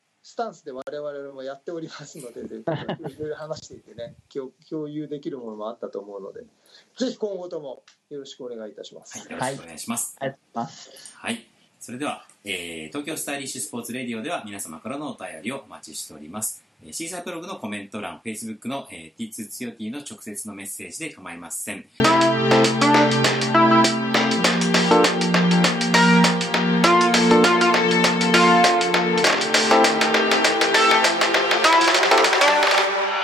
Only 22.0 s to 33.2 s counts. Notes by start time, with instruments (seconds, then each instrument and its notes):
Already playing: string section C3 A3 G4
22.04 analog synth lead E4, kick, snare, closed hi-hat
22.21 closed hi-hat
22.51 tine electric piano C4 E4 G4 A4, snare, closed hi-hat
22.64 kick, closed hi-hat
22.81 analog synth lead D4, closed hi-hat
22.94 snare
23.11 closed hi-hat
23.24 kick, snare, closed hi-hat
23.41 closed hi-hat
23.54 analog synth lead E4
23.71 analog synth lead E4
23.84 kick, closed hi-hat
24.14 snare
24.31 closed hi-hat
24.44 string section F3 A#3, kick, snare, closed hi-hat, riser
24.61 closed hi-hat
24.74 snare, open hi-hat
24.91 tine electric piano A#3 D4 F4 A4, closed hi-hat
25.04 kick, snare, closed hi-hat
25.21 closed hi-hat
25.34 snare
25.51 closed hi-hat
25.64 kick, snare, closed hi-hat
25.81 closed hi-hat
25.94 analog synth lead A#4, snare, open hi-hat
26.24 kick, snare, closed hi-hat
26.41 closed hi-hat
26.54 snare
26.84 analog synth lead F4, string section A4, kick, snare, closed hi-hat
27.01 closed hi-hat
27.14 snare, open hi-hat
27.31 tine electric piano A#3 D4 F4 A4, closed hi-hat
27.44 analog synth lead F4, kick, snare, closed hi-hat
27.61 analog synth lead F4, closed hi-hat
27.74 snare
27.91 closed hi-hat
28.04 kick, snare, closed hi-hat
28.21 closed hi-hat
28.34 analog synth lead F4, snare, open hi-hat
28.64 kick, snare, closed hi-hat
28.81 closed hi-hat
28.94 snare
29.18 closed hi-hat
29.24 string section C3 A3 G4, kick, snare, closed hi-hat
29.27 snare
29.30 snare
29.33 snare
29.38 snare, closed hi-hat
29.54 snare, open hi-hat
29.71 tine electric piano C4 E4 G4 A4, snare, closed hi-hat
29.84 kick, snare, closed hi-hat
30.01 snare, closed hi-hat
30.14 snare
30.31 snare, closed hi-hat
30.44 kick, snare, closed hi-hat
30.61 snare, closed hi-hat
30.74 analog synth lead A4, snare, open hi-hat
30.91 snare
31.04 kick, snare, closed hi-hat
31.21 snare, closed hi-hat
31.34 snare
31.51 snare
31.64 string section G3, analog synth lead E4, kick, snare, closed hi-hat
31.73 snare
31.81 closed hi-hat
31.84 snare, closed hi-hat
31.88 closed hi-hat
31.91 snare, closed hi-hat
31.94 closed hi-hat, open hi-hat
31.99 closed hi-hat
32.03 snare
32.07 closed hi-hat
32.11 tine electric piano C4 E4 G4 A4, snare, closed hi-hat
32.18 snare
32.24 kick, snare, closed hi-hat
32.33 snare
32.41 analog synth lead D4, snare, closed hi-hat
32.48 snare
32.63 snare
32.67 snare
32.71 snare, closed hi-hat
32.75 snare
32.78 snare
32.81 snare, reverse cymbal